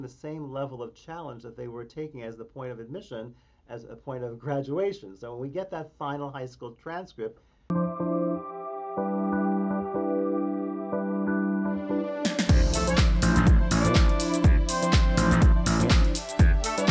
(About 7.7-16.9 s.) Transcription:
7.70 8.31 C5 medium
7.70 11.97 E5 medium
7.70 11.96 D6 medium
7.75 7.83 F3 medium
7.75 7.83 D4 medium
7.75 7.83 E4 medium
7.75 7.83 C5 medium
7.99 8.33 F3 medium
7.99 8.33 D4 medium
7.99 8.33 E4 medium
7.99 8.34 C5 medium
8.35 11.97 G4 medium
8.97 9.29 G3 medium
8.97 9.29 D4 medium
8.97 9.30 E4 medium
8.97 9.30 B4 medium
9.32 9.67 G3 medium
9.32 9.67 D4 medium
9.32 9.67 E4 medium
9.32 9.67 B4 medium
9.70 9.78 G3 medium
9.70 9.78 D4 medium
9.70 9.78 E4 medium
9.70 9.79 B4 medium
9.94 10.88 G3 medium
9.94 10.89 D4 medium
9.94 10.89 E4 medium
9.94 10.89 B4 medium
10.92 11.24 G3 medium
10.92 11.25 D4 medium
10.92 11.25 E4 medium
10.92 11.25 B4 medium
11.27 11.62 G3 medium
11.27 11.62 D4 medium
11.27 11.62 E4 medium
11.27 11.62 B4 medium
11.52 swell medium
11.65 11.73 G3 medium
11.65 11.73 D4 medium
11.65 11.74 E4 medium
11.65 11.74 B4 medium
11.89 12.00 G3 medium
11.89 12.00 D4 medium
11.89 12.01 E4 medium
11.89 12.01 B4 medium
12.25 snare medium
12.39 snare medium
12.49 12.60 D2 loud
12.49 12.82 F3 loud
12.49 12.82 D4 medium
12.49 12.82 E4 medium
12.49 16.11 E4 medium
12.49 14.42 C5 medium
12.49 12.82 C5 loud
12.49 kick loud
12.49 closed hi-hat medium
12.49 crash loud
12.49 impact medium
12.49 shaker soft
12.74 12.85 A3 medium
12.74 12.85 A4 medium
12.74 open hi-hat loud
12.74 shaker medium
12.87 13.20 F3 medium
12.87 13.20 D4 medium
12.87 13.06 D4 medium
12.87 13.20 E4 medium
12.87 13.20 C5 medium
12.87 13.06 D5 medium
12.87 closed hi-hat medium
12.87 shaker soft
12.98 kick loud
12.98 clap loud
12.98 closed hi-hat medium
12.98 shaker soft
13.22 13.33 A1 medium
13.22 13.57 F3 medium
13.22 13.57 D4 medium
13.22 13.57 E4 medium
13.22 13.57 C5 loud
13.22 open hi-hat loud
13.22 shaker medium
13.36 13.44 A1 medium
13.36 closed hi-hat medium
13.36 shaker soft
13.47 kick loud
13.47 closed hi-hat medium
13.47 shaker soft
13.60 13.68 F3 medium
13.60 13.69 D4 medium
13.60 13.69 E4 medium
13.60 13.69 C5 medium
13.71 13.86 A1 loud
13.71 14.40 D4 medium
13.71 14.40 D5 medium
13.71 open hi-hat loud
13.71 shaker medium
13.84 13.93 B2 loud
13.84 14.79 F3 medium
13.84 14.79 D4 medium
13.84 14.79 E4 medium
13.84 14.80 C5 loud
13.84 closed hi-hat medium
13.84 shaker soft
13.95 14.06 A1 medium
13.95 kick loud
13.95 clap loud
13.95 closed hi-hat medium
13.95 shaker soft
14.09 closed hi-hat soft
14.20 open hi-hat loud
14.20 shaker medium
14.34 closed hi-hat medium
14.34 shaker soft
14.44 14.55 D2 medium
14.44 16.13 D5 medium
14.44 kick loud
14.44 closed hi-hat medium
14.44 shaker soft
14.69 15.38 C4 medium
14.69 15.38 C5 loud
14.69 open hi-hat loud
14.69 shaker medium
14.82 15.15 F3 medium
14.82 15.15 D4 medium
14.82 15.15 E4 medium
14.82 15.15 C5 medium
14.82 closed hi-hat medium
14.82 shaker soft
14.93 kick loud
14.93 clap loud
14.93 closed hi-hat medium
14.93 shaker soft
15.17 15.28 A1 loud
15.17 15.52 F3 medium
15.17 15.52 D4 medium
15.17 15.52 E4 medium
15.17 15.53 C5 medium
15.17 open hi-hat loud
15.17 shaker medium
15.31 15.39 A1 medium
15.31 closed hi-hat medium
15.31 shaker soft
15.42 15.53 A1 medium
15.42 kick loud
15.42 closed hi-hat medium
15.42 shaker soft
15.55 15.64 F3 medium
15.55 15.64 D4 medium
15.55 15.64 E4 medium
15.55 15.64 C5 medium
15.55 muted slap bass stroke soft
15.66 15.81 A1 loud
15.66 open hi-hat loud
15.66 shaker medium
15.79 15.88 B2 loud
15.79 16.13 F3 medium
15.79 16.14 D4 medium
15.79 16.14 E4 medium
15.79 16.14 C5 medium
15.79 closed hi-hat medium
15.79 shaker soft
15.90 16.01 A1 medium
15.90 kick loud
15.90 clap loud
15.90 closed hi-hat medium
15.90 shaker soft
16.05 closed hi-hat soft
16.15 16.91 D4 medium
16.15 16.91 G4 medium
16.15 16.91 E5 medium
16.15 open hi-hat loud
16.15 shaker medium
16.29 closed hi-hat medium
16.29 shaker soft
16.39 16.50 E2 loud
16.39 kick loud
16.39 closed hi-hat medium
16.39 shaker soft
16.64 16.75 A3 medium
16.64 16.75 A4 medium
16.64 open hi-hat loud
16.64 shaker medium
16.77 16.91 G3 medium
16.77 16.91 D4 medium
16.77 16.91 E4 medium
16.77 16.91 B4 medium
16.77 16.91 D5 medium
16.77 closed hi-hat medium
16.77 shaker soft

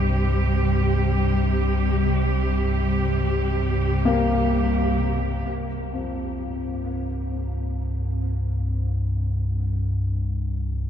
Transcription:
0.00 5.45 C2 medium
0.00 5.45 G2 medium
0.00 5.47 C3 medium
0.00 5.46 G3 medium
0.00 5.47 G4 medium
4.05 9.62 A#3 medium
5.47 10.90 C2 medium
5.47 10.90 G2 medium
5.93 10.90 F2 soft

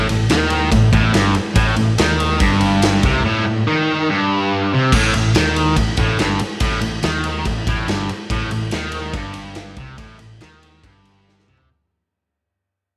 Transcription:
0.09 0.29 A1 medium
0.09 0.26 A2 medium
0.09 ride medium
0.29 0.69 D#2 medium
0.29 0.71 D#3 loud
0.29 snare loud
0.29 ride medium
0.50 ride medium
0.72 0.91 A1 medium
0.72 0.88 A2 medium
0.72 kick medium
0.72 ride medium
0.93 1.12 A1 medium
0.93 1.13 A2 loud
0.93 kick loud
0.93 ride medium
1.13 1.34 G1 medium
1.13 1.34 G2 loud
1.13 snare loud
1.13 ride medium
1.35 muted distorted electric guitar stroke medium
1.35 muted picked electric bass stroke soft
1.35 ride medium
1.55 1.75 A1 medium
1.55 1.76 A2 loud
1.55 kick loud
1.55 ride loud
1.76 1.97 A1 medium
1.76 1.94 A2 medium
1.76 ride medium
1.98 2.38 D#2 medium
1.98 2.39 D#3 loud
1.98 snare loud
1.98 ride loud
2.20 ride medium
2.40 2.99 G1 medium
2.40 3.02 G2 loud
2.40 kick loud
2.40 ride medium
2.61 ride medium
2.82 snare loud
2.82 ride loud
3.03 3.23 C2 loud
3.03 3.24 C3 loud
3.03 kick medium
3.03 ride medium
3.25 3.45 A2 loud
3.46 3.63 A2 medium
3.67 4.08 D#3 loud
4.09 4.71 G2 medium
4.73 4.92 C3 medium
4.92 5.12 A1 loud
4.92 5.14 A2 loud
4.92 kick loud
4.92 crash loud
5.14 5.34 A1 medium
5.14 5.31 A2 medium
5.14 ride medium
5.35 5.74 D#2 medium
5.35 5.77 D#3 loud
5.35 snare loud
5.35 ride loud
5.56 ride medium
5.76 5.96 A1 medium
5.76 5.94 A2 medium
5.76 kick medium
5.76 ride loud
5.97 6.17 A1 medium
5.97 6.19 A2 loud
5.97 kick loud
5.97 ride medium
6.18 6.39 G1 medium
6.18 6.39 G2 loud
6.18 snare loud
6.18 ride loud
6.39 muted distorted electric guitar stroke medium
6.39 muted picked electric bass stroke soft
6.39 ride medium
6.60 6.81 A1 medium
6.60 6.80 A2 loud
6.60 kick loud
6.60 ride loud
6.81 7.02 A1 medium
6.81 6.99 A2 medium
6.81 ride medium
7.03 7.43 D#2 medium
7.03 7.45 D#3 loud
7.03 snare loud
7.03 ride loud
7.24 ride medium
7.45 7.65 A1 medium
7.45 7.63 A2 medium
7.45 kick medium
7.45 ride loud
7.67 7.87 A1 loud
7.67 7.88 A2 loud
7.67 kick loud
7.67 ride medium
7.88 8.08 G1 loud
7.88 8.08 G2 loud
7.88 snare loud
7.88 ride medium
8.09 muted distorted electric guitar stroke medium
8.09 muted picked electric bass stroke soft
8.09 ride medium
8.30 8.50 A1 medium
8.30 8.51 A2 loud
8.30 kick loud
8.30 ride loud
8.51 8.71 A1 medium
8.51 8.69 A2 medium
8.51 ride medium
8.71 9.12 D#2 medium
8.71 9.14 D#3 loud
8.71 snare loud
8.71 ride loud
8.92 ride medium
9.13 9.73 G1 medium
9.13 9.78 G2 loud
9.13 kick loud
9.13 ride loud
9.34 ride medium
9.55 snare loud
9.55 ride loud
9.76 9.97 C2 loud
9.76 9.98 C3 loud
9.76 kick loud
9.76 ride medium
9.98 10.18 A1 medium
9.98 10.18 A2 loud
9.98 kick loud
9.98 ride loud
10.19 10.41 A1 medium
10.19 10.37 A2 medium
10.19 ride medium
10.41 10.82 D#2 medium
10.41 10.83 D#3 loud
10.41 snare loud
10.41 ride loud
10.63 ride medium
10.83 11.44 G1 medium
10.83 11.47 G2 loud
10.83 kick loud
10.83 ride loud
11.05 ride medium
11.29 snare medium
11.39 snare medium
11.47 11.67 C2 medium
11.47 11.68 C3 loud
11.47 mid tom medium
11.57 floor tom medium

